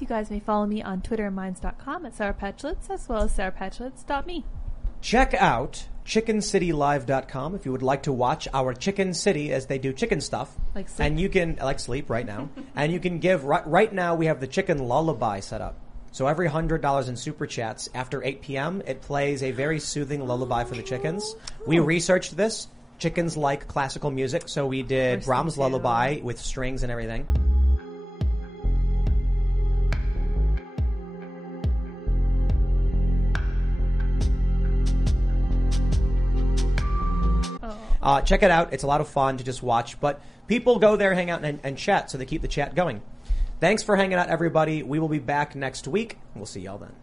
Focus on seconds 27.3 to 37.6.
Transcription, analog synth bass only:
\new Staff \with { instrumentName = "Analog synth bass" } { \clef bass \time 4/4 \key f \dorian \tempo 4 = 70 c,8 r4 f,,4.~ f,,16 ees,,16 aes,,16 r16 | r4. f,,4 f,,4 f,,8~ | f,,4. f,,4.~ f,,16 ees,,16 aes,,16 r16 | }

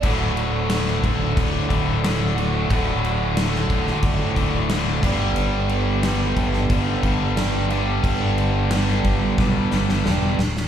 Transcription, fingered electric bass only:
\new Staff \with { instrumentName = "Fingered electric bass" } { \clef bass \time 4/4 \key d \major \tempo 4 = 90 d,,4. d,,8 d,,16 r16 d,,4. | d,,4. d,,16 r16 fis,,16 r16 d,,4 g,,8 | g,,4. g,,8 g,,16 r16 g,,4. | g,,4. g,,16 r16 b,,16 r16 g,,8 e,,8 d,,8 | }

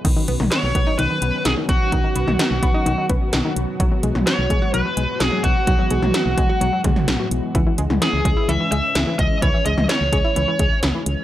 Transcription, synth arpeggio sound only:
\new Staff \with { instrumentName = "Synth arpeggio sound" } { \clef bass \time 4/4 \key b \major \tempo 4 = 128 dis16 dis16 b16 dis16 dis16 r16 b16 dis'16 dis16 dis16 b16 r16 dis16 dis16 r8 | dis16 dis16 b16 dis16 dis16 r16 b16 dis'16 dis16 dis16 b16 r16 dis16 dis16 r8 | fis16 fis16 gis16 fis16 fis16 r16 gis16 fis'16 fis16 fis16 gis16 r16 fis16 fis16 r8 | fis16 fis16 gis16 fis16 fis16 r16 gis16 fis'16 fis16 fis16 gis16 r16 fis16 fis16 r8 |
e16 e16 gis16 e16 e16 r16 gis16 e'16 e16 e16 gis16 r16 e16 e16 r8 | e16 e16 gis16 e16 e16 r16 gis16 e'16 e16 e16 gis16 r16 e16 e16 r8 | }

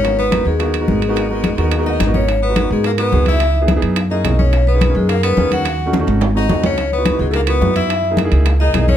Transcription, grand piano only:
\new Staff \with { instrumentName = "Grand piano" } { \time 4/4 \key gis \minor \tempo 4 = 214 << { r1 | r2 \tuplet 3/2 { r8. ais''16 fis''8 } r8 cis''8 | r1 | r1 |
r1 | r1 | r1 | r1 | } \\ { <b dis' fis' ais'>8. r16 <b dis' fis' ais'>8. r16 <b dis' fis' ais'>8 r16 <b dis' fis' ais'>8. r16 <b dis' fis' ais'>16~ | <b dis' fis' ais'>16 r16 <b dis' fis' ais'>8. r16 <b dis' fis' ais'>8 r16 <b dis' fis' ais'>8. r16 <b dis' fis' ais'>8 r16 | r8. <b dis' fis' ais'>16 r16 <b dis' fis' ais'>8. r8 <b dis' fis' ais'>16 r16 <b dis' fis' gis'>4 | r8. <b dis' e' gis'>16 r16 <b dis' e' gis'>8. r8 <ais cis' e' gis'>16 r16 <ais cis' e' gis'>4 |
r8. <ais cis' dis' gis'>16 r16 <ais cis' dis' gis'>8. r8 <ais cis' dis' gis'>16 r16 <ais cis' dis' gis'>4 | r8. <a cis' dis' fis'>16 r16 <a cis' dis' fis'>8. r8 <a bis dis' fis'>16 r16 <a bis dis' fis'>4 | r8. <b dis' e' fis'>16 r16 <b dis' e' fis'>8. r8 <b dis' e' fis'>16 r16 <b dis' e' fis'>4 | r8. <ais dis' e' gis'>16 r16 <ais dis' e' gis'>8. r8 <ais dis' e' gis'>16 r16 <ais dis' e' gis'>4 | } >> }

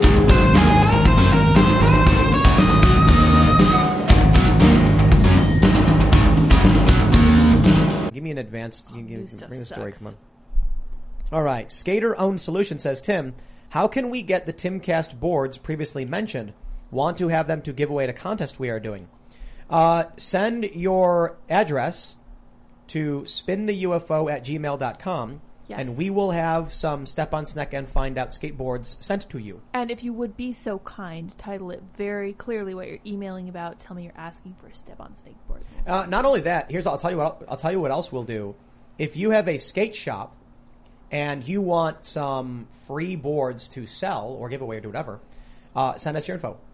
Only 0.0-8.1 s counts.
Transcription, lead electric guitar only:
\new Staff \with { instrumentName = "Lead electric guitar" } { \time 4/4 \key aes \mixolydian \tempo 4 = 118 r8 c''8 aes'8 bes'8 c''8 bes'8 c''8 c''8~ | c''8 des''8 ees''2~ ees''8 r8 | r1 | r1 | }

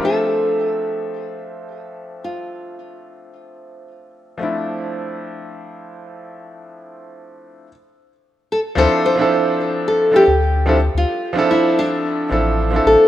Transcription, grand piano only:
\new Staff \with { instrumentName = "Grand piano" } { \time 4/4 \key d \minor \tempo 4 = 110 <f a c' d' e''>1~ | <f a c' d' e''>1 | <f a c' d' e'>1~ | <f a c' d' e'>2 r2 |
<f c' d' e' a'>8. <f c' d' e' a'>4.~ <f c' d' e' a'>16 <f c' d' e' a'>16 r8. <f c' d' e' a'>16 r16 | r8. <f c' d' e' a'>4.~ <f c' d' e' a'>16 <f c' d' e' a'>8. <f c' d' e' a'>8. | }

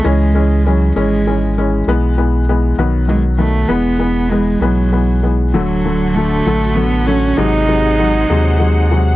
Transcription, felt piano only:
\new Staff \with { instrumentName = "Felt piano" } { \clef bass \time 6/8 \key e \major \tempo 4. = 66 <e gis cis'>8 <e gis cis'>8 <e gis cis'>8 <e gis cis'>8 <e gis cis'>8 <e gis cis'>8 | <e gis b>8 <e gis b>8 <e gis b>8 <dis fis b>8 <dis fis b>8 <dis fis b>8 | <e gis b>8 <e gis b>8 <e gis b>8 <e gis b>8 <e gis b>8 <e gis b>8 | <d fis a>8 <d fis a>8 <d fis a>8 <d fis a>8 <d fis a>8 <d fis a>8 |
<bis, fis gis>8 <bis, fis gis>8 <bis, fis gis>8 <bis, fis gis>8 <bis, fis gis>8 <bis, fis gis>8 | }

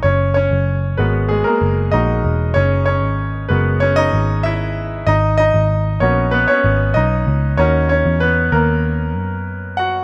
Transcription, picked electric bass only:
\new Staff \with { instrumentName = "Picked electric bass" } { \clef bass \time 4/4 \key fis \mixolydian \tempo 4 = 95 fis,,8. fis,,8. gis,,8. r16 fis,,8 ais,,8 e,,8 | fis,,8. gis,,8. fis,,4 gis,,4. | gis,,8. gis,,8. ais,,8. r16 gis,,8 b,,8 cis,8 | dis,8. e,8. dis,4 fis,4. | }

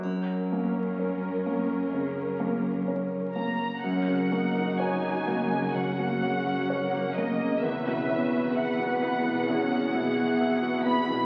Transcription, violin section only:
\new Staff \with { instrumentName = "Violin section" } { \time 4/4 \key fis \mixolydian \tempo 4 = 64 r2. r8 ais''8 | fis''4 gis''4 fis''4. dis''8 | e''4 fis''8 fis''2 b''8 | }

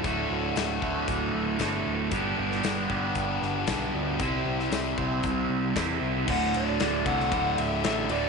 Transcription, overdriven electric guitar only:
\new Staff \with { instrumentName = "Overdriven electric guitar" } { \clef bass \time 4/4 \key d \mixolydian \tempo 4 = 115 <d, a, d a fis'>4. <d, a, d a fis'>4. <d, a, d a fis'>4 | <g, d g b d' g'>4. <g, d g b d' g'>4. <g, d g b d' g'>4 | <c g c' e' g' c''>4. <c g c' e' g' c''>4. <c g c' e' g' c''>4 | <d, a, d>4 <d, a, d>8 <d, a, d>8 <d, a, d>4 <d, a, d>8 <d, a, d>8 | }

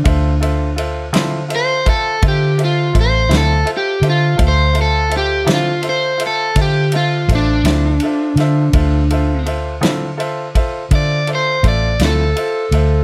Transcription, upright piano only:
\new Staff \with { instrumentName = "Upright piano" } { \time 12/8 \key d \minor \tempo 4. = 55 <f' a' c'' e''>8 <f' a' c'' e''>8 <f' a' c'' e''>8 <f' a' c'' e''>8 <f' a' c'' e''>8 <f' a' c'' e''>8 <f' a' c'' e''>8 <f' a' c'' e''>8 <f' a' c'' e''>8 <f' a' c'' e''>8 <f' a' c'' e''>8 <f' a' c'' e''>8 | <f' a' c'' e''>8 <f' a' c'' e''>8 <f' a' c'' e''>8 <f' a' c'' e''>8 <f' a' c'' e''>8 <f' a' c'' e''>8 <f' a' c'' e''>8 <f' a' c'' e''>8 <f' a' c'' e''>8 <f' a' c'' e''>8 <f' a' c'' e''>8 <f' a' c'' e''>8 | <f' a' c'' e''>8 <f' a' c'' e''>8 <f' a' c'' e''>8 <f' a' c'' e''>8 <f' a' c'' e''>8 <f' a' c'' e''>8 <f' a' c'' e''>8 <f' a' c'' e''>8 <f' a' c'' e''>8 <f' a' c'' e''>8 <f' a' c'' e''>8 <f' a' c'' e''>8 | }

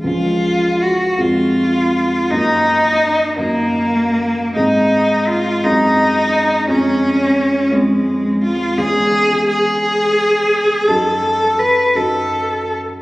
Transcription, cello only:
\new Staff \with { instrumentName = "Cello" } { \time 6/8 \key des \major \tempo 4. = 56 f'4 ges'8 f'4. | ees'4. bes4. | ees'4 f'8 ees'4. | des'4. aes4 f'8 |
\key cis \minor gis'4 gis'2 | a'4 b'8 a'4 r8 | }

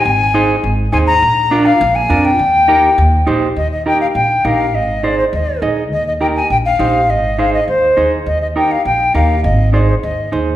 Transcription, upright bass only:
\new Staff \with { instrumentName = "Upright bass" } { \clef bass \time 4/4 \key ees \major \tempo 4 = 204 aes,,2 aes,,4 ees,4 | bes,,2 bes,,4 f,4 | ees,2 ees,4 bes,,4 | ees,2 bes,,4 bes,,4 |
aes,,2 ees,4 bes,,4 | ees,2 bes,,4 bes,,4 | aes,,2 ees,4 ees,4 | ees,2 bes,,4 ees,4 |
aes,,2 ees,4 ees,4 | }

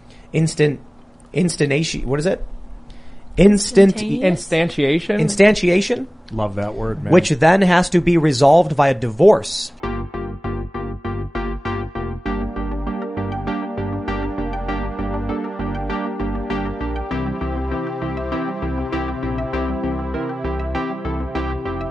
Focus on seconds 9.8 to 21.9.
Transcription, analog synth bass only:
\new Staff \with { instrumentName = "Analog synth bass" } { \clef bass \time 4/4 \key g \dorian \tempo 4 = 99 g,,8 g,,8 g,,8 g,,8 g,,8 g,,8 g,,8 f,,8 | g,,8 g,,8. r16 g,,8. r16 g,,8 g,,8 f,,8 | g,,8 g,,8. r16 g,,8. r16 g,,8 g,,8 bes,,8 | c,8 c,8. r16 c,8. r16 c,8 c,8 bes,,8 |
c,8 c,8. r16 c,8. r16 c,8 c,8 f,,8 | }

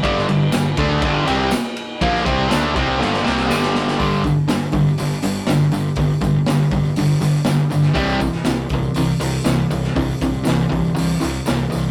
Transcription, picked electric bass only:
\new Staff \with { instrumentName = "Picked electric bass" } { \clef bass \time 4/4 \key c \major \tempo 4 = 121 g,,8 g,,8 g,,8 d,8 g,,8 c,8 r4 | bes,,8 c,8 d,8 c,8 g,,8 c,8 g,,4 | g,,4 g,,8 g,,8 g,,8 g,,8 g,,8 g,,8 | g,,8 g,,8 g,,8 g,,8 g,,8 g,,8 g,,8 g,,8 |
c,4 c,8 c,8 c,8 c,8 c,8 c,8 | c,8 c,8 c,8 c,8 c,8 c,8 c,8 c,8 | }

